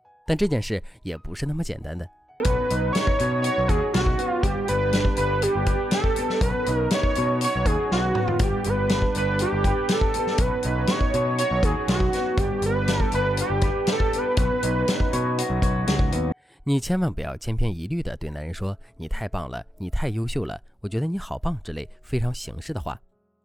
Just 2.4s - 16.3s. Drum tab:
HH |x-x-x-x-x-x-x-x-|x-x-x-x-x-x-x-x-|x-x-x-x-x-x-----|x-x-x-x-x-x-x-x-|
SD |----o-------o---|----o-------o--o|----o-------o---|----o-------o--o|
T2 |----------------|----------------|--------------o-|----------------|
FT |----------------|----------------|---------------o|----------------|
BD |o----o----o--o--|o----o----o--o--|o----o----o-----|o----o----o--o--|

HH |x-x-x-x-x-x-x-x-|x-x-x-x-x-x-x-x-|x-x-x-x-x-x-x-x-|
SD |----o-------o-o-|----o-------o---|----o-------o---|
T2 |----------------|----------------|----------------|
FT |----------------|----------------|----------------|
BD |o----o----o--o--|o----o----o--o--|o----o----o--o--|